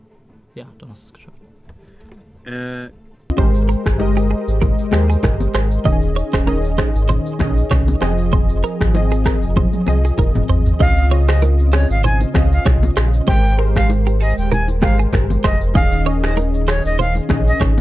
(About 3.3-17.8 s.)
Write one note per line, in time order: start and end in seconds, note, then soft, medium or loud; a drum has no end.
3.30 3.40 C4 medium
3.30 3.40 D#5 medium
3.37 3.76 G#1 loud
3.37 3.86 G#3 medium
3.37 3.87 G4 medium
3.37 3.87 A#4 medium
3.37 3.50 C5 medium
3.37 3.87 C5 medium
3.37 kick loud
3.37 low conga medium
3.37 shaker medium
3.54 shaker medium
3.69 3.81 A#4 medium
3.69 shaker medium
3.86 4.34 G1 medium
3.86 finger snap medium
3.86 kick medium
3.86 cross-stick medium
3.86 shaker medium
3.99 4.71 G#3 medium
3.99 4.72 G4 medium
3.99 4.72 A#4 medium
3.99 4.72 D#5 medium
3.99 high bongo medium
3.99 shaker medium
4.17 4.27 G4 medium
4.17 shaker soft
4.31 4.43 G#4 medium
4.48 4.72 G#1 medium
4.48 shaker medium
4.61 4.73 A#4 medium
4.61 kick medium
4.61 high bongo medium
4.61 low bongo medium
4.61 low conga medium
4.61 shaker medium
4.78 shaker soft
4.91 5.17 D#2 loud
4.91 5.64 G#3 medium
4.91 5.64 G4 medium
4.91 5.04 G4 medium
4.91 5.65 A#4 medium
4.91 5.65 C5 medium
4.91 finger snap medium
4.91 cross-stick medium
4.91 low bongo medium
5.10 5.19 G#4 medium
5.10 shaker medium
5.23 5.48 G1 loud
5.23 5.35 A#4 medium
5.23 finger snap medium
5.23 kick medium
5.23 cross-stick medium
5.23 high bongo medium
5.23 low conga medium
5.23 shaker medium
5.40 low bongo medium
5.40 shaker medium
5.54 5.79 G#1 medium
5.54 5.66 C5 medium
5.54 finger snap medium
5.54 cross-stick medium
5.71 shaker medium
5.84 6.23 D#1 loud
5.84 6.34 D#3 medium
5.84 6.34 C#4 medium
5.84 5.93 G4 medium
5.84 5.97 D#5 medium
5.84 6.35 D#5 medium
5.84 kick loud
5.84 low conga medium
5.84 shaker medium
5.92 6.38 G#4 medium
6.02 shaker medium
6.16 6.28 C#5 medium
6.16 shaker medium
6.33 6.82 D#1 medium
6.33 6.43 C5 medium
6.33 finger snap medium
6.33 kick medium
6.33 cross-stick loud
6.33 shaker medium
6.46 7.19 D#3 medium
6.46 7.19 C#4 medium
6.46 7.19 G#4 medium
6.46 6.59 A#4 medium
6.46 7.20 D#5 medium
6.46 high bongo medium
6.46 shaker medium
6.64 shaker soft
6.78 6.90 C5 medium
6.78 finger snap medium
6.78 kick medium
6.78 cross-stick medium
6.95 7.20 G#1 medium
6.95 shaker medium
7.09 7.30 C5 medium
7.09 high bongo medium
7.09 low bongo medium
7.09 low conga medium
7.09 shaker medium
7.26 shaker soft
7.39 7.64 A#1 medium
7.39 8.01 D#3 medium
7.39 8.02 C#4 medium
7.39 8.01 G#4 medium
7.39 8.02 D#5 medium
7.39 finger snap medium
7.39 kick medium
7.39 cross-stick medium
7.39 low bongo medium
7.58 shaker medium
7.71 7.95 C2 medium
7.71 7.83 C#5 medium
7.71 finger snap medium
7.71 kick medium
7.71 cross-stick medium
7.71 high bongo medium
7.71 low conga medium
7.71 shaker medium
7.88 low bongo medium
7.88 shaker medium
8.01 8.64 F1 loud
8.01 8.77 F3 medium
8.01 8.77 C4 medium
8.01 8.78 G#4 medium
8.01 8.14 C5 medium
8.01 8.78 D#5 medium
8.01 finger snap medium
8.01 cross-stick medium
8.18 shaker medium
8.33 8.45 C5 loud
8.33 kick loud
8.33 low conga medium
8.33 shaker medium
8.49 shaker medium
8.64 8.76 A#4 medium
8.64 shaker medium
8.81 9.29 G#1 medium
8.81 finger snap medium
8.81 kick medium
8.81 cross-stick loud
8.81 shaker medium
8.94 9.66 F3 medium
8.94 9.67 C4 medium
8.94 9.67 G#4 medium
8.94 9.68 D#5 medium
8.94 high bongo medium
8.94 shaker medium
9.12 9.21 G#4 medium
9.12 shaker medium
9.25 9.38 A#4 medium
9.25 finger snap medium
9.25 kick medium
9.25 cross-stick medium
9.25 shaker medium
9.43 9.67 F1 medium
9.43 shaker medium
9.56 9.69 C5 medium
9.56 kick medium
9.56 high tom medium
9.56 high bongo medium
9.56 low bongo medium
9.56 low conga medium
9.56 shaker medium
9.73 high tom medium
9.73 shaker soft
9.86 10.12 C2 medium
9.86 10.59 F3 medium
9.86 10.59 C4 medium
9.86 9.99 G#4 medium
9.86 10.60 G#4 medium
9.86 10.60 D#5 medium
9.86 low bongo medium
9.86 shaker medium
10.05 10.14 G#4 medium
10.05 shaker medium
10.18 10.43 F1 medium
10.18 10.30 A#4 medium
10.18 kick medium
10.18 high bongo medium
10.18 low conga medium
10.18 shaker medium
10.35 mid tom medium
10.35 low bongo medium
10.35 shaker medium
10.49 10.74 G#1 medium
10.49 10.61 C5 medium
10.49 floor tom medium
10.49 shaker medium
10.66 floor tom medium
10.66 shaker soft
10.79 11.86 C#2 loud
10.79 11.04 C#3 medium
10.79 11.05 C4 medium
10.79 11.05 F4 medium
10.79 10.92 D#5 medium
10.79 11.05 D#5 medium
10.79 11.07 F5 loud
10.79 kick loud
10.79 low conga medium
10.79 shaker medium
10.97 shaker medium
11.10 12.06 C#3 medium
11.10 12.06 C4 medium
11.10 12.07 F4 medium
11.10 11.23 C#5 medium
11.10 12.07 D#5 medium
11.28 11.38 C5 medium
11.28 11.41 D#5 medium
11.28 finger snap medium
11.28 cross-stick loud
11.28 shaker medium
11.42 11.54 A#4 medium
11.42 high bongo medium
11.42 shaker medium
11.59 shaker medium
11.73 11.85 C5 medium
11.73 11.88 C#5 medium
11.73 finger snap medium
11.73 cross-stick loud
11.73 open hi-hat medium
11.90 12.25 G#1 medium
11.90 12.02 F5 medium
11.90 shaker medium
12.04 12.26 C5 medium
12.04 12.19 G#5 medium
12.04 high bongo medium
12.04 low conga medium
12.04 shaker medium
12.21 high bongo medium
12.21 shaker medium
12.34 12.59 C#2 medium
12.34 13.07 C4 medium
12.34 13.06 C#4 medium
12.34 13.07 F4 medium
12.34 13.08 D#5 medium
12.34 finger snap medium
12.34 kick medium
12.34 cross-stick medium
12.34 low bongo medium
12.34 shaker medium
12.52 12.64 F5 medium
12.52 shaker medium
12.65 12.90 C2 loud
12.65 12.78 C#5 medium
12.65 finger snap medium
12.65 kick medium
12.65 cross-stick medium
12.65 high bongo medium
12.65 low conga medium
12.65 shaker medium
12.83 low bongo medium
12.83 shaker medium
12.97 13.21 A#1 medium
12.97 13.09 C5 medium
12.97 finger snap medium
12.97 cross-stick loud
12.97 shaker medium
13.13 shaker medium
13.27 14.34 G#1 loud
13.27 13.52 G#3 medium
13.27 13.52 G4 medium
13.27 13.52 A#4 medium
13.27 13.40 C5 loud
13.27 13.53 C5 medium
13.27 13.54 G5 loud
13.27 kick loud
13.27 low conga medium
13.27 shaker medium
13.44 shaker medium
13.58 14.53 G#3 medium
13.58 14.53 G4 medium
13.58 13.70 A#4 medium
13.58 14.54 A#4 medium
13.58 14.54 C5 medium
13.76 13.88 F5 medium
13.76 finger snap medium
13.76 kick medium
13.76 cross-stick loud
13.76 shaker medium
13.89 high bongo medium
13.89 shaker medium
14.07 14.21 G4 medium
14.07 shaker medium
14.20 14.32 G#4 medium
14.20 14.36 D#5 medium
14.20 open hi-hat medium
14.38 14.84 D#1 medium
14.38 14.50 G5 medium
14.38 shaker medium
14.51 14.63 A#4 medium
14.51 14.67 G#5 medium
14.51 high bongo medium
14.51 low conga medium
14.51 shaker medium
14.68 high bongo medium
14.68 shaker medium
14.81 15.07 G#1 medium
14.81 15.54 G#3 medium
14.81 15.54 G4 medium
14.81 14.94 G4 medium
14.81 15.55 A#4 medium
14.81 15.55 C5 medium
14.81 14.97 F5 medium
14.81 finger snap medium
14.81 kick loud
14.81 cross-stick medium
14.81 low bongo medium
14.81 shaker medium
14.99 15.09 G#4 medium
14.99 shaker medium
15.13 15.38 G1 loud
15.13 15.25 A#4 medium
15.13 finger snap medium
15.13 kick medium
15.13 cross-stick medium
15.13 high bongo medium
15.13 low conga medium
15.13 shaker medium
15.30 low bongo medium
15.30 shaker medium
15.44 15.77 F1 medium
15.44 15.56 C5 medium
15.44 15.59 D#5 medium
15.44 finger snap medium
15.44 kick medium
15.44 cross-stick loud
15.44 shaker medium
15.61 shaker medium
15.74 16.81 D#1 loud
15.74 15.99 D#3 medium
15.74 15.99 C#4 medium
15.74 16.00 G#4 medium
15.74 15.87 D#5 medium
15.74 16.00 D#5 medium
15.74 16.02 F5 loud
15.74 kick loud
15.74 low conga medium
15.74 shaker medium
15.92 shaker medium
16.05 17.00 D#3 medium
16.05 17.01 C#4 medium
16.05 17.01 G#4 medium
16.05 16.23 C#5 medium
16.05 17.02 D#5 medium
16.23 16.33 C5 medium
16.23 16.36 D#5 medium
16.23 finger snap medium
16.23 cross-stick loud
16.23 shaker medium
16.37 16.49 A#4 medium
16.37 high bongo medium
16.37 shaker medium
16.54 shaker medium
16.68 16.80 C5 medium
16.68 16.83 C#5 medium
16.68 finger snap medium
16.68 cross-stick medium
16.68 open hi-hat medium
16.85 17.20 D#1 medium
16.85 16.97 D#5 medium
16.85 shaker medium
16.99 17.20 C5 medium
16.99 17.14 F5 medium
16.99 high bongo medium
16.99 low conga medium
16.99 shaker medium
17.15 high bongo medium
17.15 shaker medium
17.29 17.54 A#1 medium
17.29 17.80 D#3 medium
17.29 17.80 C#4 medium
17.29 17.80 G#4 medium
17.29 17.80 D#5 medium
17.29 finger snap medium
17.29 kick loud
17.29 cross-stick loud
17.29 low bongo medium
17.29 shaker medium
17.47 17.59 D#5 medium
17.47 shaker medium
17.60 17.80 G#1 loud
17.60 17.73 C#5 medium
17.60 finger snap medium
17.60 kick medium
17.60 cross-stick medium
17.60 high bongo medium
17.60 low conga medium
17.60 shaker medium